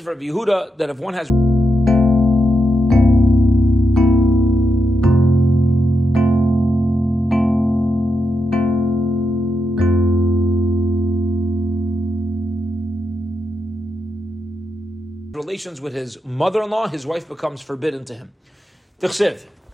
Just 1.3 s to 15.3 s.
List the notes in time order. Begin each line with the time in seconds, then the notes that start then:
Already playing: C2 C3 A3 C4 F4
1.87 A3 C4 F4
2.90 C2 G2 A#3 C4 E4
3.96 A#3 C4 E4
5.03 F2 C3 A3 C4 F4
6.15 A3 C4 F4
7.31 A3 C4 F4
8.52 A3 C4 F4
9.78 F2 A3 C4 F4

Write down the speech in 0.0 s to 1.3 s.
for Yehuda that if one has